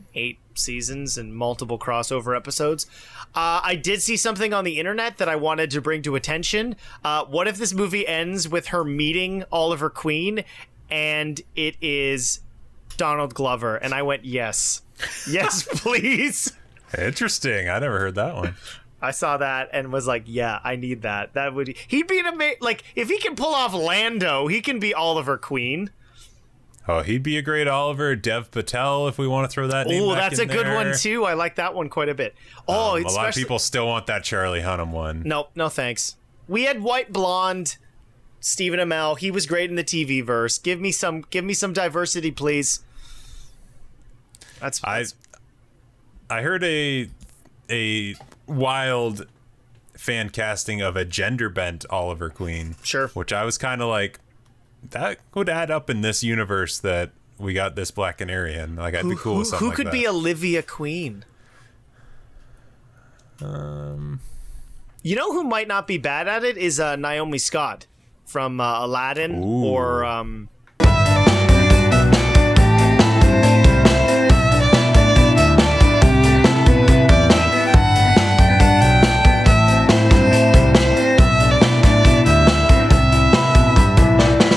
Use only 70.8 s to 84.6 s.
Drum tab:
HH |x-x-x-x-x-x-x-x-|x-x-x-x-x-x-x-x-|x-x-x-x-x-x-x-x-|x-x-x-x-x-x-x-o-|
SD |----o-------o---|----o-------o---|----o-------o---|----o-------o---|
BD |o-----o-o-----o-|o-----o---o-----|o-----o-o-----o-|o-----o-o-o-----|

HH |x-x-x-x-x-x-x-x-|x-x-x-x-x-x-x-x-|x-x-x-x-x-x-x-x-|x-x-x-x-x-x-----|
SD |----o-------o---|----o-o-----o---|----o-o-----o---|----o-------o-oo|
BD |o-----o-o-----o-|o-----o---o-----|o-----o-o-----o-|o-----o-o-o-----|